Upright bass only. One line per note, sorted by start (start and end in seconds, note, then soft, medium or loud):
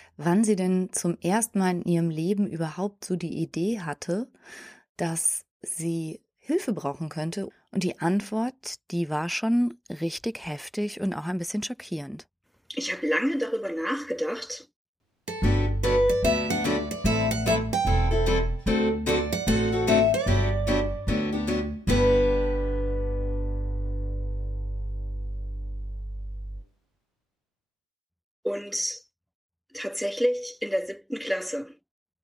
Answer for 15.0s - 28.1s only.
15.42 16.07 G1 medium
16.22 16.87 D2 medium
17.04 17.69 A1 medium
17.85 18.49 E1 medium
18.66 19.30 D2 medium
19.47 20.11 A1 medium
20.26 20.91 G1 medium
21.07 21.71 D2 medium
21.87 26.55 G1 medium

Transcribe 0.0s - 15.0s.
wann sie denn zum ersten Mal in ihrem Leben überhaupt so die Idee hatte, dass sie Hilfe brauchen könnte. Und die Antwort, die war schon richtig heftig und auch ein bisschen schockierend. Ich habe lange darüber nachgedacht